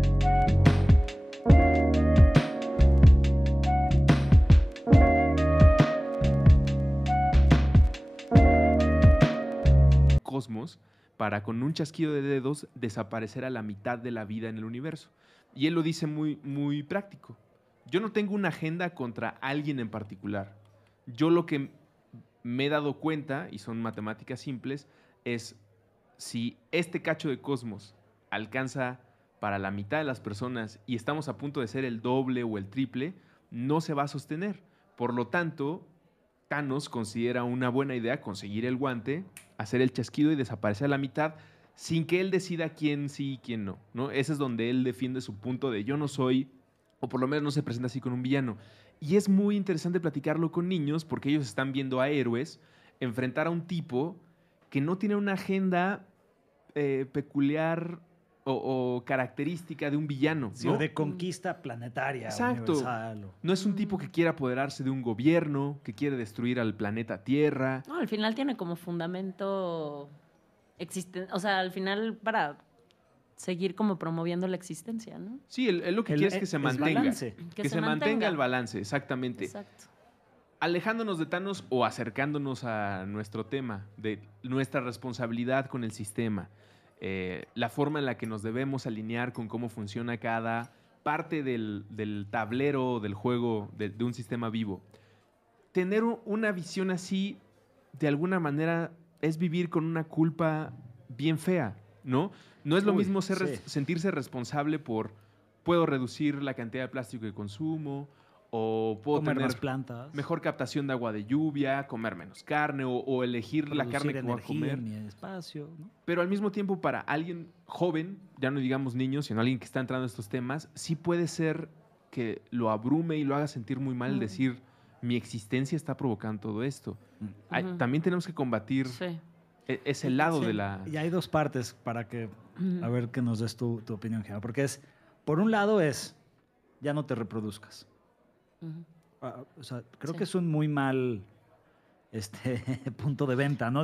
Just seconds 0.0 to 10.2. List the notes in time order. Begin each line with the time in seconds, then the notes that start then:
Already playing: F#1 G#3 C#4 D#4 F#4 C#5
0.03 closed hi-hat
0.21 F#5, closed hi-hat
0.47 F#1, closed hi-hat
0.65 snare, closed hi-hat, tambourine
0.89 kick, closed hi-hat
1.08 closed hi-hat
1.33 closed hi-hat
1.45 A#3 C#4
1.50 D#2 D#4 F5, kick, closed hi-hat
1.56 F4 C#5
1.62 F#4
1.75 closed hi-hat
1.94 D#5, closed hi-hat
2.16 kick, closed hi-hat
2.35 snare, closed hi-hat, tambourine
2.62 closed hi-hat
2.79 C#2, closed hi-hat
3.03 kick, closed hi-hat
3.24 closed hi-hat
3.46 closed hi-hat
3.63 F#5, closed hi-hat
3.91 C#2, closed hi-hat
4.08 snare, closed hi-hat, tambourine
4.32 kick, closed hi-hat
4.50 kick, snare, closed hi-hat
4.76 closed hi-hat
4.87 A#3 C#4
4.92 D#2 D#4 F5, kick, closed hi-hat
4.97 F#4 C#5
5.36 D#5, closed hi-hat
5.60 kick, closed hi-hat
5.79 snare, closed hi-hat
6.21 C#2, closed hi-hat
6.46 kick, closed hi-hat
6.67 closed hi-hat
7.06 F#5, closed hi-hat
7.33 C#2, snare, closed hi-hat
7.51 snare, closed hi-hat
7.75 kick, closed hi-hat
7.94 closed hi-hat
8.19 closed hi-hat
8.31 A#3 C#4
8.35 D#2 D#4 F5, kick, closed hi-hat
8.41 F#4 C#5
8.51 D#5
8.78 D#5, closed hi-hat
9.02 kick, closed hi-hat
9.21 snare, closed hi-hat
9.65 C#2, closed hi-hat
9.92 closed hi-hat
10.10 closed hi-hat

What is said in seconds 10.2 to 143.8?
cosmos para con un chasquido de dedos desaparecer a la mitad de la vida en el universo. Y él lo dice muy, muy práctico. Yo no tengo una agenda contra alguien en particular. Yo lo que me he dado cuenta, y son matemáticas simples, es si este cacho de cosmos alcanza para la mitad de las personas y estamos a punto de ser el doble o el triple, no se va a sostener. Por lo tanto, Thanos considera una buena idea conseguir el guante, hacer el chasquido y desaparecer a la mitad sin que él decida quién sí y quién no, ¿no? Ese es donde él defiende su punto de yo no soy, o por lo menos no se presenta así con un villano. Y es muy interesante platicarlo con niños porque ellos están viendo a héroes enfrentar a un tipo que no tiene una agenda eh, peculiar o, o característica de un villano. Sí, ¿no? o de conquista planetaria, Exacto. universal. o- No es un tipo que quiera apoderarse de un gobierno, que quiere destruir al planeta Tierra. No, al final tiene como fundamento existen, o sea, al final para seguir como promoviendo la existencia, ¿no? Sí, él, él lo que El- quiere es que es se mantenga. Que, Que se, se mantenga. mantenga. el balance, exactamente. Exacto. Alejándonos de Thanos o acercándonos a nuestro tema, de nuestra responsabilidad con el sistema, eh, la forma en la que nos debemos alinear con cómo funciona cada parte del, del tablero del juego de, de un sistema vivo. Tener una visión así, de alguna manera, es vivir con una culpa bien fea, ¿no? No es lo Uy, mismo ser res- sí. sentirse responsable por puedo reducir la cantidad de plástico que consumo o puedo comer tener más plantas. mejor captación de agua de lluvia, comer menos carne o, o elegir la carne que voy a comer. en espacio, ¿no? Pero al mismo tiempo para alguien joven, ya no digamos niño, sino alguien que está entrando a estos temas, sí puede ser que lo abrume y lo haga sentir muy mal el decir mi existencia está provocando todo esto. Hay- Ujú. También tenemos que combatir Sí. e- ese lado Sí, de la... Y hay dos partes para que, a ver que nos des tu, tu opinión, Gemma. Porque es, por un lado es, ya no te reproduzcas. Ah, o sea, creo Sí. que es un muy mal este, punto de venta, ¿no?